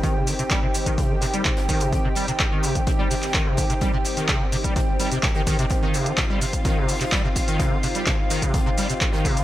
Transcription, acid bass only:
\new Staff \with { instrumentName = "Acid bass" } { \clef bass \time 4/4 \key c \minor \tempo 4 = 127 ees16 c16 ees16 c16 g16 c16 r16 ees16 c16 ees16 c16 g16 c16 r16 ees16 c16 | ees16 c16 g16 c16 r16 ees16 c16 ees16 c16 g16 c16 r16 ees16 c16 ees16 c16 | g16 c16 r16 ees16 c16 ees16 c16 g16 c16 r16 g16 c16 c16 ees16 ees16 c16 | r16 ees16 c16 ees16 c16 g16 c16 r16 ees16 c16 ees16 c16 g16 c16 r16 ees16 |
c16 ees16 c16 g16 c16 r16 ees16 c16 ees16 c16 g16 c16 r16 ees16 c16 ees16 | }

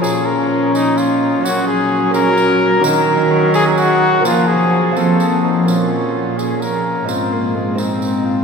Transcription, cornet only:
\new Staff \with { instrumentName = "Cornet" } { \time 6/8 \key bes \minor \tempo 4. = 85 aes'8 bes'4 ees'8 f'4 | ges'8 aes'4 bes'4. | bes'4. aes'8 ges'4 | f'8 aes'4 a'4 ees'8 |
f'4. aes'8 bes'4 | f'4. ees'4 f'8 | }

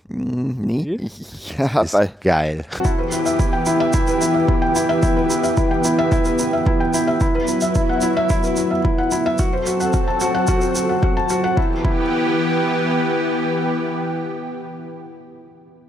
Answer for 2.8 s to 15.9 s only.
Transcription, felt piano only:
\new Staff \with { instrumentName = "Felt piano" } { \time 4/4 \key e \minor \tempo 4 = 110 e'16 b'16 e'16 e''16 e'16 g''16 e'16 e''16 e'16 b'16 e'16 e''16 e'16 g''16 e'16 e''16 | e'16 b'16 e'16 e''16 e'16 g''16 e'16 e''16 e'16 b'16 e'16 e''16 e'16 g''16 e'16 e''16 | e'16 b'16 e'16 e''16 e'16 fis''16 e'16 e''16 e'16 b'16 e'16 e''16 e'16 fis''16 e'16 e''16 | fis'16 c''16 fis'16 fis''16 fis'16 a''16 fis'16 fis''16 fis'16 c''16 fis'16 fis''16 fis'16 a''16 fis'16 fis''16 |
e'16 r16 e'16 r2. r16 | r1 | }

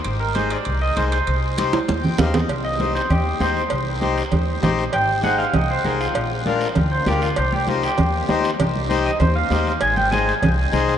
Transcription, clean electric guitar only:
\new Staff \with { instrumentName = "Clean electric guitar" } { \time 4/4 \key c \minor \tempo 4 = 197 r8 bes'8 c''8 d''4 ees''8 c''8 c''8~ | c''2. r4 | r8 ees''4 c''8 g'4 c''4~ | c''4 r2. |
g''4 fis''8 f''8 ees''8 c''8 bes'8 f'8~ | f'8 r2 c''8 g'8 f'8 | c''8 g'8 f'8 g'2~ g'8~ | g'8 r4 ees''8 c''8 f''4. |
aes''8 g''8 aes''2 r4 | }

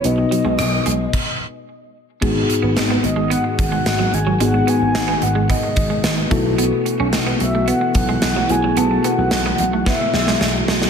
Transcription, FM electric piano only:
<<
  \new Staff \with { instrumentName = "FM electric piano" } { \time 4/4 \key gis \phrygian \tempo 4 = 110 <b dis' fis' b'>2 r2 | <b dis' fis' gis'>1 | <b dis' fis' gis'>2.~ <b dis' fis' gis'>8 <b e' fis' a'>8~ | <b e' fis' a'>2.~ <b e' fis' a'>8 <b e' fis' gis'>8~ |
<b e' fis' gis'>2.~ <b e' fis' gis'>8 r8 | }
  \new Staff \with { instrumentName = "FM electric piano" } { \clef bass \time 4/4 \key gis \phrygian b,4. r2 r8 | gis,4. r2 r8 | gis,4. r2 b,8~ | b,4 r2 r8 b,8~ |
b,4 r2. | }
>>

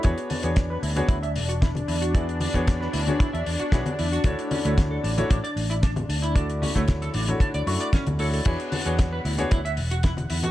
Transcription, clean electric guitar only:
\new Staff \with { instrumentName = "Clean electric guitar" } { \time 4/4 \key e \mixolydian \tempo 4 = 114 e'16 r16 d'16 b16 r16 b'16 e'16 r16 e'16 e''16 r16 fis'16 e'16 r16 e'16 fis'16 | e'16 r16 d'16 b16 r16 b'16 e'16 r16 e'16 e''16 r16 fis'16 e'16 r16 e'16 fis'16 | d'16 r16 cis'16 a16 r16 a'16 d'16 r16 d'16 d''16 r16 e'16 d'16 r16 d'16 e'16 | d'16 r16 cis'16 a16 r16 a'16 d'16 r16 d'16 d''16 r16 d''16 cis'16 r16 a'16 a'16 |
e'16 r16 d'16 b16 r16 b'16 e'16 r16 e'16 e''16 r16 fis'16 e'16 r16 e'16 fis'16 | }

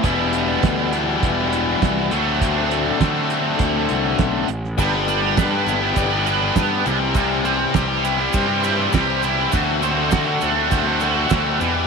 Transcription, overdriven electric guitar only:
\new Staff \with { instrumentName = "Overdriven electric guitar" } { \time 4/4 \key g \major \tempo 4 = 101 <e, b, e g b e'>4. <e, b, e g b e'>2 <d a c' fis'>8~ | <d a c' fis'>4 <d a c' fis'>2~ <d a c' fis'>8 r8 | <g, d g b d' g'>8 <g b d' g'>16 <g b d' g'>16 <g, d g b d' g'>16 <g b d' g'>8 <g b d' g'>8 <g b d' g'>16 <g b d' g'>16 <g b d' g'>16 <g, d g b d' g'>8 <c e g c' g'>16 <g c' g'>16 | <c e g c' g'>8 <e g c' g'>16 <g c' g'>16 <c e g c' g'>16 <g c' g'>8 <g c' g'>8 <g c' g'>16 <e g c' g'>16 <g c' g'>16 <c e g c' g'>8 <e g c' g'>16 <g c' g'>16 |
<d a c' fis'>8 <d a c' fis'>16 <a c' fis'>16 <d a c' fis'>16 <a c' fis'>8 <a c' fis'>8 <a c' fis'>16 <d a c' fis'>16 <a c' fis'>16 <d a c' fis'>8 <e, b, e g b g'>16 <e g b g'>16 | }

